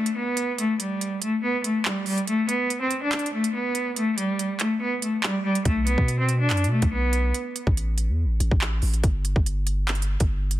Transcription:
Already playing: A3
0.06 closed hi-hat
0.16 B3
0.37 closed hi-hat
0.58 A3, closed hi-hat
0.80 G3, closed hi-hat
1.01 closed hi-hat
1.22 A3, closed hi-hat
1.43 B3
1.64 A3, closed hi-hat
1.85 G3, clap
2.06 G3, open hi-hat
2.18 closed hi-hat
2.27 A3, closed hi-hat
2.49 B3, closed hi-hat
2.70 closed hi-hat
2.81 C4
2.91 closed hi-hat
3.02 D4
3.12 clap, closed hi-hat
3.19 closed hi-hat
3.26 closed hi-hat
3.33 A3
3.44 closed hi-hat
3.54 B3
3.75 closed hi-hat
3.96 A3, closed hi-hat
4.18 G3, closed hi-hat
4.39 closed hi-hat
4.60 A3, clap, closed hi-hat
4.81 B3
5.02 A3, closed hi-hat
5.23 G3, clap
5.44 G3
5.55 closed hi-hat
5.65 B1 A3, kick, closed hi-hat
5.86 B3, closed hi-hat
5.98 B2, kick
6.08 closed hi-hat
6.19 C4
6.29 closed hi-hat
6.40 D4
6.50 F#2, clap, closed hi-hat
6.57 closed hi-hat
6.64 B2, closed hi-hat
6.71 A3
6.82 B1, kick, closed hi-hat
6.92 B3
7.13 closed hi-hat
7.34 closed hi-hat
7.56 closed hi-hat
7.67 A1, kick
7.77 closed hi-hat
7.98 closed hi-hat
8.09 E2
8.25 A1
8.40 A1, closed hi-hat
8.51 A1, kick
8.61 clap
8.82 A1, open hi-hat
8.94 closed hi-hat
9.04 G1, kick, closed hi-hat
9.25 closed hi-hat
9.36 G1, kick
9.46 closed hi-hat
9.67 closed hi-hat
9.88 clap, closed hi-hat
9.95 closed hi-hat
10.02 closed hi-hat
10.20 G1, kick, closed hi-hat
10.51 closed hi-hat

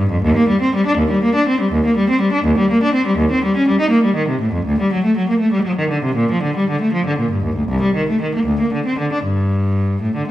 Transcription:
0.10 F2
0.23 D#2
0.37 A#3
0.49 G3
0.61 C4
0.75 G3
0.86 D4
0.98 D#2
1.11 G3
1.23 A#3
1.35 D4
1.48 C4
1.61 G3
1.72 D#2
1.86 A#3
1.97 G3
2.10 C4
2.21 G3
2.33 D4
2.45 D#2
2.58 G3
2.71 A#3
2.83 D4
2.94 C4
3.07 G3
3.18 D#2
3.32 C4
3.44 G3
3.57 C#4
3.68 G3
3.80 D#4
3.90 A#3
4.04 G3
4.16 D#3
4.28 C3
4.41 A2
4.53 F2
4.66 D2
4.80 G3
4.93 F#3
5.04 A3
5.17 F#3
5.29 A#3
5.39 A3
5.52 G3
5.65 F#3
5.78 D#3
5.90 D3
6.04 C3
6.16 A#2
6.31 F3
6.43 D3
6.56 G3
6.70 D3
6.82 A3
6.93 F3
7.06 D3
7.19 A#2
7.31 G2
7.44 D#2
7.56 D2
7.68 C2
7.82 G3
7.95 D#3
8.09 A3
8.21 D#3
8.35 A#3
8.46 D2
8.61 A#3
8.73 D3
8.86 C4
8.99 D3
9.13 D4
9.24 G2
10.02 A2
10.16 D3

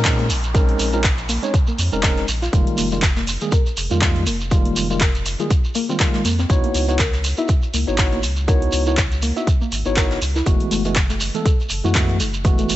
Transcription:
Already playing: A#2, downlifter
0.04 kick, snare, clap, closed hi-hat, shekere
0.19 A#3, closed hi-hat
0.30 A#1, closed hi-hat, open hi-hat, shekere
0.43 closed hi-hat, shekere
0.54 G#3 C4 C#4 D#4 A#4, kick, closed hi-hat, shekere
0.69 closed hi-hat
0.79 A#1, closed hi-hat, open hi-hat, shekere
0.93 G#3 C4 C#4 D#4 F4 A#4, closed hi-hat, shekere
1.04 kick, snare, clap, closed hi-hat, shekere
1.18 closed hi-hat, shekere
1.29 A#3, closed hi-hat, open hi-hat, shekere
1.43 G#3 C4 C#4 D#4 C#5, closed hi-hat, shekere
1.54 kick, closed hi-hat, shekere
1.67 A#3, shekere
1.79 F2, open hi-hat, shekere
1.92 F1 G#3 C4 C#4 D#4 A#4, closed hi-hat, shekere
2.03 D#4 A#4, kick, snare, clap, closed hi-hat, shekere
2.17 snare, closed hi-hat
2.28 A#1, closed hi-hat, open hi-hat, shekere
2.42 F4, snare, closed hi-hat, shekere
2.53 F1 D#3 G3 G#3 A#3 F4, kick, closed hi-hat, shekere
2.67 closed hi-hat
2.77 F1 A#3, open hi-hat, shekere
2.91 D#3 G3 G#3 A#3 F4, closed hi-hat, shekere
3.02 kick, snare, clap, closed hi-hat, shekere
3.16 A#3, snare, closed hi-hat, shekere
3.26 closed hi-hat, open hi-hat, shekere
3.41 D#3 G3 G#3 A#3 G#4, closed hi-hat, shekere
3.52 A#4, kick, closed hi-hat, shekere
3.66 closed hi-hat, shekere
3.77 F1, closed hi-hat, open hi-hat, shekere
3.91 F2 D#3 G3 G#3 A#3 F4, closed hi-hat, shekere
4.01 D#3 G3 G#3 A#3 F4, kick, snare, clap, closed hi-hat, shekere
4.16 closed hi-hat
4.26 F1 A#3, closed hi-hat, open hi-hat, shekere
4.41 shekere
4.51 D#3 G3 G#3 A#3 F4, kick, closed hi-hat, shekere
4.65 A#3, closed hi-hat
4.76 F1, closed hi-hat, open hi-hat, shekere
4.90 D#3 G3 G#3 A#3 F4, closed hi-hat, shekere
5.00 A#4, kick, snare, clap, closed hi-hat, shekere
5.15 closed hi-hat, shekere
5.26 closed hi-hat, open hi-hat, shekere
5.39 D#3 G3 G#3 A#3 F4 G#4, closed hi-hat, shekere
5.50 kick, closed hi-hat, shekere
5.65 shekere
5.74 A#3, closed hi-hat, open hi-hat, shekere
5.89 D#3 G3 G#3 A#3 C4 F4, shekere
6.00 D#3 G3 G#3 A#3 F4, kick, snare, clap, closed hi-hat, shekere
6.14 G#3, snare, closed hi-hat
6.25 F2 A#3, closed hi-hat, open hi-hat, shekere
6.38 C4, snare, closed hi-hat, shekere
6.49 C#2 B3 D#4 E4 F#4 C#5, kick, closed hi-hat, shekere
6.64 A#3, closed hi-hat
6.74 C#2, open hi-hat, shekere
6.88 B3 D#4 E4 F#4 C#5, closed hi-hat, shekere
6.99 A#4, kick, snare, clap, closed hi-hat, shekere
7.13 snare, closed hi-hat, shekere
7.24 closed hi-hat, open hi-hat, shekere
7.37 B3 D#4 E4 F#4 E5, closed hi-hat, shekere
7.48 kick, closed hi-hat, shekere
7.62 closed hi-hat, shekere
7.74 C#2 A#3, closed hi-hat, open hi-hat, shekere
7.87 G#1 B3 D#4 E4 F#4 C#5, closed hi-hat, shekere
7.98 B3 D#4 E4 F#4 C#5, kick, snare, clap, closed hi-hat, shekere
8.12 A#3, closed hi-hat
8.23 C#2, closed hi-hat, open hi-hat, shekere
8.37 closed hi-hat, shekere
8.48 B3 D#4 E4 F#4 A#4 C#5, kick, closed hi-hat, shekere
8.62 closed hi-hat
8.72 C#2, closed hi-hat, open hi-hat, shekere
8.86 B3 D#4 E4 F#4 C#5, shekere
8.97 kick, snare, clap, closed hi-hat, shekere
9.12 closed hi-hat, shekere
9.22 A#3, closed hi-hat, open hi-hat, shekere
9.36 B3 D#4 E4 F#4 E5, closed hi-hat, shekere
9.47 kick, closed hi-hat, shekere
9.61 A#3, shekere
9.72 G#1, open hi-hat, shekere
9.85 G#1 B3 D#4 E4 F#4 C#5, shekere
9.96 B3 D#4 E4 F#4 A#4, kick, snare, clap, closed hi-hat, shekere
10.11 snare, closed hi-hat
10.22 C#2, closed hi-hat, open hi-hat, shekere
10.36 E4, snare, closed hi-hat, shekere
10.46 F#1 E3 G#3 A3 B3 F#4, kick, closed hi-hat, shekere
10.60 closed hi-hat
10.71 F#1 A3, open hi-hat, shekere
10.85 E3 G#3 A3 B3 F#4, closed hi-hat, shekere
10.95 kick, snare, clap, closed hi-hat, shekere
11.10 A3, snare, closed hi-hat, shekere
11.20 closed hi-hat, open hi-hat, shekere
11.34 E3 G#3 A3 B3 A4, closed hi-hat, shekere
11.46 A4, kick, closed hi-hat, shekere
11.60 closed hi-hat, shekere
11.69 F#1, closed hi-hat, open hi-hat, shekere
11.84 F#2 E3 G#3 A3 B3 E4 F#4, closed hi-hat, shekere
11.94 E3 G#3 A3 B3, kick, snare, clap, closed hi-hat, shekere
12.09 closed hi-hat
12.20 F#1 A3, closed hi-hat, open hi-hat, shekere
12.34 closed hi-hat, shekere
12.44 E3 G#3 A3 B3 F#4, kick, closed hi-hat, shekere
12.58 A3, closed hi-hat, shekere
12.69 F#1, closed hi-hat, open hi-hat, shekere

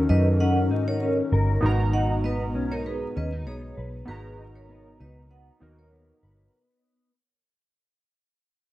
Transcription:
Already playing: D#3 C#4 D#4 F#4 A4 A#4
0.09 F#2 D#4 B4 D#5
0.40 C#4 D#5 F#5
0.71 G#2 D#4
0.88 A#4 C#5
1.02 C#4
1.32 G1 A#4
1.61 G#1 G#2 B3 D#4 F#4
1.66 A#5
1.93 D#4 D#5 F#5
2.24 B3 B4 D#5
2.55 B1 C#4
2.72 D#4 A#4 C#5
2.85 B3 G#4 B4
3.16 D#2 C#4 B4 D#5
3.32 D#4
3.46 B1 B3 G#4 C#5
3.77 B1 B4
4.05 G#1 B3 D#4 F#4 G#4 B4
4.11 A#5
4.38 D#4
4.56 A#4 C#5
4.69 B3
5.00 C#2 D#4 B4 D#5
5.30 B3 D#5 F#5
5.60 D#2 B3 D#4 F#4 A#4
5.79 A#4 C#5
5.92 B3
6.23 G1 B4

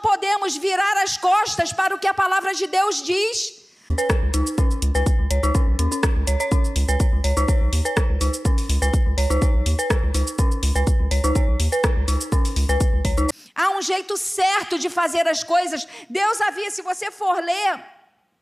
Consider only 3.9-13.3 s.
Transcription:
3.98 B4, cabasa
4.10 kick, cross-stick, cabasa
4.22 C#2
4.34 C#2 D#4, closed hi-hat, cabasa
4.47 cabasa
4.58 C#4, kick, cabasa
4.71 cabasa
4.82 C#2, closed hi-hat
4.95 C#2 B4, cabasa
5.06 kick, closed hi-hat, cabasa
5.19 C#2
5.31 C#2 C#5, closed hi-hat
5.43 C#2 D#4, cabasa
5.55 C#4, kick, cabasa
5.67 B1
5.79 D#2 C#4, closed hi-hat
5.92 C#4, cabasa
6.03 kick, cross-stick, cabasa
6.16 C#2
6.27 C#2 C#5, closed hi-hat, cabasa
6.40 C#5, cabasa
6.52 C#4, kick, cabasa
6.64 cabasa
6.76 C#2, open hi-hat
6.89 C#2 B4, cabasa
7.00 kick, closed hi-hat, cabasa
7.13 C#2
7.24 C#2 C#5, open hi-hat
7.37 C#2 D#4, cabasa
7.48 C#5, kick, cabasa
7.61 B1
7.73 D#2, open hi-hat
7.85 B4, cabasa
7.97 kick, cross-stick, cabasa
8.10 C#2
8.21 C#2 D#4, open hi-hat, cabasa
8.34 cabasa
8.45 C#4, kick, cabasa
8.58 open hi-hat, cabasa
8.69 C#2, open hi-hat
8.82 C#2 B4, cabasa
8.94 kick, closed hi-hat, cabasa
9.06 C#2
9.18 C#2 C#5, open hi-hat
9.30 C#2 D#4, cabasa
9.42 C#5, kick, cabasa
9.54 B1
9.66 D#2, open hi-hat
9.79 B4, cabasa
9.90 kick, cross-stick, cabasa
10.03 C#2
10.14 C#2 D#4, open hi-hat, cabasa
10.27 cabasa
10.39 C#4, kick, cabasa
10.51 cabasa
10.63 C#2, open hi-hat
10.75 C#2 B4, cabasa
10.87 kick, closed hi-hat, cabasa
11.00 C#2
11.11 C#2 C#5, open hi-hat
11.24 C#2 D#4, cabasa
11.35 C#5, kick, cabasa
11.48 B1
11.60 D#2, open hi-hat
11.72 B4, cabasa
11.84 kick, cross-stick, cabasa
11.96 C#2
12.08 C#2 D#4, open hi-hat, cabasa
12.21 cabasa
12.32 C#4, kick, cabasa
12.45 open hi-hat, cabasa
12.56 C#2, open hi-hat
12.69 C#2 B4, cabasa
12.81 kick, closed hi-hat, cabasa
12.93 C#2
13.05 C#2 C#5, kick, open hi-hat
13.17 C#2 D#4, cabasa

